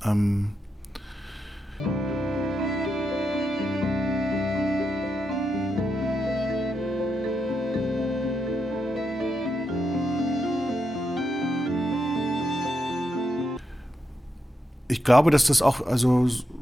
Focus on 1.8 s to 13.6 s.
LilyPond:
<<
  \new Staff \with { instrumentName = "Violin" } { \time 4/4 \key a \minor \tempo 4 = 61 c''8. e''16 d''4 e''4. f''8 | e''4 c''2~ c''16 e''16 d''16 e''16 | f''4. g''8 a''2 | }
  \new Staff \with { instrumentName = "Marimba" } { \time 4/4 \key a \minor c'16 g'16 g'16 c'16 e'16 c''16 c'16 c''16 c'16 g'16 e'16 c'16 c''16 r16 c'16 r16 | a'16 e''16 e''16 a'16 c''16 a''16 a'16 a''16 a'16 e''16 c''16 a'16 a''16 r16 a'16 r16 | f'16 c''16 c''16 f'16 a'16 f''16 f'16 f''16 f'16 c''16 a'16 f'16 f''16 r16 f'16 r16 | }
  \new Staff \with { instrumentName = "Cello" } { \time 4/4 \key a \minor e'2 c'8 d'8 e'8 d'8 | e'8 c'8 f'8 e'8 c'4 e'4 | d'4 c'8 d'4. c'8 f'8 | }
  \new Staff \with { instrumentName = "Felt piano" } { \time 4/4 \key a \minor c,16 g,16 c'16 d'16 g'16 c''16 d'16 g,16 c,16 c'16 g,16 d'16 g'16 c''16 d'16 g,16 | c,16 c16 b'16 e'16 a'16 c''16 e'16 c16 c,16 c'16 c16 e'16 a'16 b'16 e'16 c16 | f,16 c16 c'16 f'16 c''16 f'16 c'16 c16 f,16 c'16 c16 f'16 c''16 f'16 c'16 c16 | }
  \new Staff \with { instrumentName = "Viola" } { \time 4/4 \key a \minor d'1 | a1 | c16 f16 a16 c'16 a16 f16 c16 f16 a16 c'16 a16 f16 c16 f16 a16 c'16 | }
>>